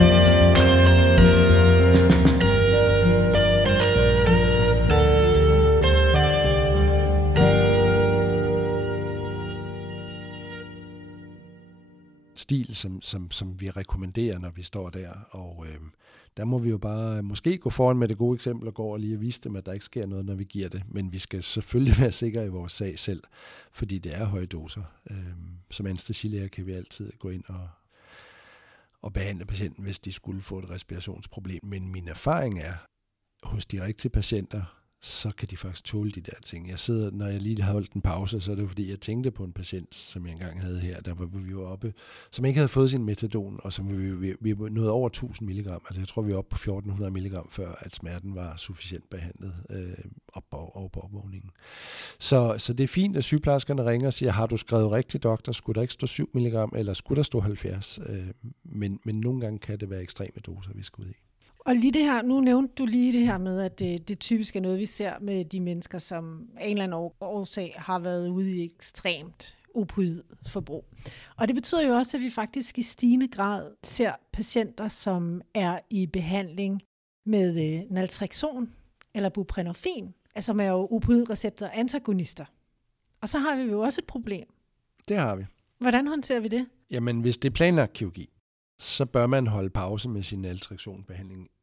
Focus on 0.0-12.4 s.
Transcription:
Already playing: fingered electric bass F2, harmonium C3 F3 A#3 F4, steel-string acoustic guitar F3 C4 A#4, upright piano A#3 C4 F4 C5, electric slide guitar D5
0.25 steel-string acoustic guitar C4, tambourine
0.41 fingered electric bass F2
0.56 fingered electric bass F2, steel-string acoustic guitar C4, electric slide guitar C5, clap
0.86 steel-string acoustic guitar A#4, electric slide guitar C5, tambourine
1.18 steel-string acoustic guitar F3, electric slide guitar A#4, kick
1.49 fingered electric bass F2, steel-string acoustic guitar F4, tambourine
1.80 steel-string acoustic guitar C4
1.95 snare
2.10 fingered electric bass D2, steel-string acoustic guitar A#4, snare
2.25 snare
2.41 fingered electric bass G1, steel-string acoustic guitar G2, electric slide guitar A#4
2.72 steel-string acoustic guitar D4
2.87 fingered electric bass G1
3.02 steel-string acoustic guitar F3
3.33 fingered electric bass G1, steel-string acoustic guitar A#4, electric slide guitar D5
3.65 steel-string acoustic guitar G2, electric slide guitar C5
3.80 electric slide guitar A#4
3.94 fingered electric bass A#1, steel-string acoustic guitar D4
4.26 steel-string acoustic guitar F3, electric slide guitar A#4
4.58 fingered electric bass A1, steel-string acoustic guitar A#3
4.88 fingered electric bass D2, steel-string acoustic guitar D3, electric slide guitar A4
5.20 steel-string acoustic guitar F4
5.35 fingered electric bass D2, steel-string acoustic guitar G4
5.50 steel-string acoustic guitar G3
5.81 fingered electric bass D2, steel-string acoustic guitar A4, electric slide guitar C5
6.13 steel-string acoustic guitar D3, electric slide guitar D5
6.44 fingered electric bass C2, steel-string acoustic guitar G4
6.74 fingered electric bass D2, steel-string acoustic guitar G3
7.06 fingered electric bass D2, steel-string acoustic guitar D4
7.34 fingered electric bass G1, steel-string acoustic guitar G2 D3 F3, electric slide guitar A#4
7.39 steel-string acoustic guitar A#3 D4 G4

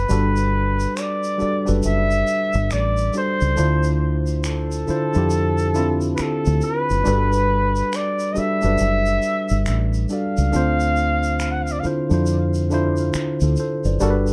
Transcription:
Already playing: flugelhorn B4
0.09 fingered electric bass G1, tine electric piano G3 D4 F#4 A4, shaker
0.13 tine electric piano B4
0.36 shaker
0.80 shaker
0.97 flugelhorn D5, finger snap, shaker
1.24 shaker
1.38 tine electric piano G3 D4 F#4 A4, muted fingered electric bass stroke, shaker
1.42 tine electric piano D5
1.65 tine electric piano G3 D4 F#4 A4 B4, shaker
1.69 fingered electric bass F#1
1.83 fingered electric bass F#1, flugelhorn E5, shaker
2.11 shaker
2.27 shaker
2.53 fingered electric bass G1, shaker
2.71 fingered electric bass A1, flugelhorn D5, finger snap, shaker
2.97 shaker
3.13 tine electric piano G3 D4 F#4 A4 D5, flugelhorn C5, shaker
3.41 fingered electric bass C#2, shaker
3.56 fingered electric bass D2, tine electric piano D3 D4 E4 F4 C5, shaker
3.83 shaker
4.27 shaker
4.44 flugelhorn A4, finger snap, shaker
4.72 shaker
4.87 tine electric piano D3 D4 E4 F4 C5, muted fingered electric bass stroke, shaker
5.14 fingered electric bass F2, tine electric piano D3 D4 E4 F4 G4, shaker
5.30 shaker
5.58 shaker
5.74 tine electric piano D3 C4 D4 E4 F4, shaker
6.01 shaker
6.15 flugelhorn B4, finger snap, shaker
6.20 flugelhorn A4, muted fingered electric bass stroke
6.46 fingered electric bass D2, shaker
6.61 flugelhorn B4, shaker
6.90 fingered electric bass F#1, shaker
7.04 fingered electric bass G1, tine electric piano G3 D4 F#4 A4, shaker
7.08 tine electric piano B4
7.33 shaker
7.76 shaker
7.93 flugelhorn D5, finger snap, shaker
8.19 shaker
8.32 tine electric piano G3 D4, flugelhorn D#5, shaker
8.36 tine electric piano F#4 A4 D5, flugelhorn E5, muted fingered electric bass stroke
8.62 fingered electric bass F#1, tine electric piano G3 D4 F#4 A4 B4, shaker
8.78 fingered electric bass F#1, shaker
9.06 shaker
9.22 shaker
9.49 fingered electric bass G1, shaker
9.66 fingered electric bass A1, finger snap, shaker
9.94 shaker
10.09 tine electric piano G3 D4 F#4 A4 D5, flugelhorn F5, shaker
10.37 fingered electric bass C#2, shaker
10.52 fingered electric bass D2, tine electric piano D3 C4 D4 F4, shaker
10.56 tine electric piano C5
10.80 shaker
10.96 shaker
11.23 shaker
11.40 finger snap, shaker
11.51 flugelhorn F#5
11.62 flugelhorn F5
11.67 shaker
11.72 flugelhorn D5
11.80 tine electric piano D3, flugelhorn F5
11.84 tine electric piano D4 E4 F4 C5, muted fingered electric bass stroke, shaker
12.09 fingered electric bass F2, tine electric piano D3 D4 E4 F4, shaker
12.14 tine electric piano C5
12.26 shaker
12.54 shaker
12.70 tine electric piano D3 D4 E4 F4, shaker
12.74 tine electric piano C5
12.97 shaker
13.14 finger snap, muted fingered electric bass stroke, shaker
13.41 fingered electric bass D2, tine electric piano F4 A4, shaker
13.56 tine electric piano A4 C5, shaker
13.84 fingered electric bass F#1, tine electric piano B4 D5, shaker
14.00 fingered electric bass G1, tine electric piano G3 D4 F#4 A4 A#4, shaker
14.10 tine electric piano B4
14.27 shaker

